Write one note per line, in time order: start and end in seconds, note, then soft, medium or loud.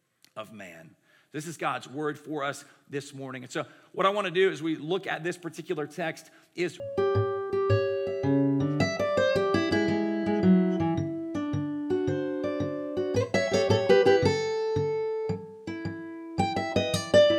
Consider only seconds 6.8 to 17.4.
6.80 7.13 A2 medium
6.80 7.35 C#5 loud
6.98 7.51 G4 medium
7.15 7.67 A2 medium
7.53 8.78 G4 soft
7.69 8.21 A2 medium
7.69 8.77 C#5 medium
8.07 8.77 E5 soft
8.23 8.61 C#3 medium
8.60 8.79 D3 medium
8.80 9.31 E3 medium
8.80 8.98 E5 loud
8.99 9.17 D5 medium
9.17 9.35 C5 medium
9.35 9.85 E3 medium
9.35 9.53 G4 medium
9.54 9.71 E4 loud
9.71 9.87 G#3 soft
9.71 11.34 E4 loud
9.88 10.39 E3 medium
9.88 10.25 G#3 medium
10.26 10.42 G#3 soft
10.43 10.79 F#3 medium
10.80 10.97 E3 medium
10.97 11.48 D3 medium
11.35 13.13 D4 medium
11.53 12.03 D3 medium
11.90 12.95 F#4 soft
12.07 12.57 D3 medium
12.07 13.13 C5 medium
12.44 13.17 D5 soft
12.60 13.11 D3 medium
12.97 13.13 F#4 soft
13.14 13.65 A2 medium
13.14 13.21 C#5 medium
13.14 13.33 E5 loud
13.34 13.45 C#5 medium
13.34 13.53 E5 medium
13.51 13.87 G4 medium
13.51 13.61 A4 medium
13.51 13.69 C#5 loud
13.69 14.20 A2 medium
13.69 13.75 A4 medium
13.69 13.88 C#5 medium
13.89 14.00 G4 medium
13.89 14.06 B4 medium
14.05 14.21 E4 medium
14.05 14.14 G4 medium
14.05 14.24 B4 medium
14.22 14.73 D3 medium
14.22 15.33 A4 loud
14.76 15.27 D3 medium
15.29 15.81 E3 medium
15.67 17.29 E4 medium
15.85 16.36 E3 medium
16.38 16.90 E3 medium
16.38 16.56 G5 loud
16.56 16.76 E5 medium
16.76 16.94 B4 medium
16.76 16.94 D#5 loud
16.93 17.38 E3 medium
16.93 17.12 D5 loud
17.14 17.38 D5 loud
17.30 17.38 E4 medium